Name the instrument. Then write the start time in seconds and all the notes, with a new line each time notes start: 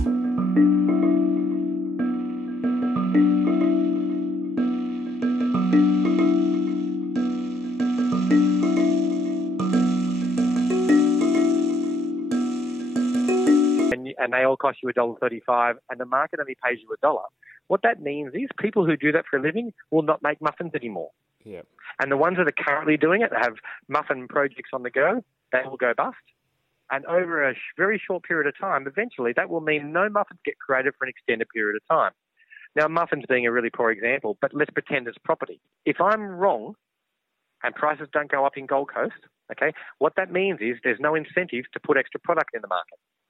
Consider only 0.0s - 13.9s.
kalimba
0.06 B3
0.24 B3
0.38 F#3
0.56 D4
0.89 E4
1.03 E4
1.99 B3
2.64 B3
2.82 B3
2.96 F#3
3.15 D4
3.47 E4
3.61 E4
4.58 B3
5.22 B3
5.41 B3
5.54 F#3
5.73 D4
6.05 E4
6.19 E4
7.16 B3
7.80 B3
7.98 B3
8.12 F#3
8.31 D4
8.63 E4
8.77 E4
9.60 F#3
9.73 B3
10.38 B3
10.56 B3
10.70 F#4
10.89 D4
11.21 E4
11.35 E4
12.32 B3
12.96 B3
13.15 B3
13.28 F#4
13.47 D4
13.79 E4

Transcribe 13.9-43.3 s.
and and they all cost you a dollar thirty-five, and the market only pays you a dollar. What that means is people who do that for a living will not make muffins anymore. Yeah. And the ones that are currently doing it, that have muffin projects on the go, they will go bust. And over a very short period of time, eventually that will mean no muffins get created for an extended period of time. Now, muffins being a really poor example, but let's pretend it's property. If I'm wrong and prices don't go up in Gold Coast, okay, what that means is there's no incentive to put extra product in the market.